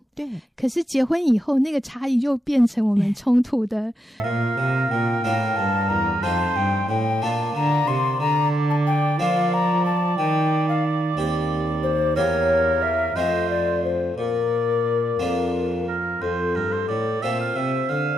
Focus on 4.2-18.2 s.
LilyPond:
<<
  \new Staff \with { instrumentName = "Recorder" } { \time 6/8 \key bes \lydian \tempo 4. = 60 f''4 g''4 a''8 bes''8 | a''8 g''8 g''8 a''8 bes''8 c'''8 | \key bes \major bes''8. a''16 g''8 f''8 bes''8 a''8 | g''8. f''16 r4. c''8 |
cis''4 e''8 ees''8 d''8 c''8 | bes'2~ bes'8 r8 | \key f \major a'4. c''4. | }
  \new Staff \with { instrumentName = "Oboe" } { \time 6/8 \key bes \lydian bes'4. bes'4. | c''4 r8 d''4.~ | \key bes \major d''2.~ | d''2. |
bes'4. c''4 r8 | d''2~ d''16 r16 bes'8 | \key f \major c''8 bes'16 c''16 d''8 e''16 f''16 e''8 f''8 | }
  \new Staff \with { instrumentName = "Harpsichord" } { \time 6/8 \key bes \lydian r4. <bes d' f'>4. | <c' ees' f'>4. <bes d' f'>4. | \key bes \major r4. <bes d' f'>4. | r4. <c' g'>4. |
<bes g'>4. <a c' f'>4. | r4. <bes d' f'>4. | \key f \major r4. <c' f' a'>4. | }
  \new Staff \with { instrumentName = "Harpsichord" } { \clef bass \time 6/8 \key bes \lydian bes,8 c8 bes,8 a,8 g,8 e,8 | f,8 g,8 a,8 bes,8 d8 c8 | \key bes \major d4. f4. | ees4. ees,4. |
e,4. f,4. | bes,4. f,4. | \key f \major f,8 g,8 a,8 bes,8 c8 d8 | }
  \new Staff \with { instrumentName = "Cello" } { \clef bass \time 6/8 \key bes \lydian bes,8 c8 bes,8 a,8 g,8 e,8 | f,8 g,8 a,8 bes,8 d8 c8 | \key bes \major d4. f4. | ees4. ees,4. |
e,4. f,4. | bes,4. f,4. | \key f \major f,8 g,8 a,8 bes,8 c8 d8 | }
>>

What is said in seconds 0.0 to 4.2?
对，可是结婚以后，那个差异又变成我们 冲突的。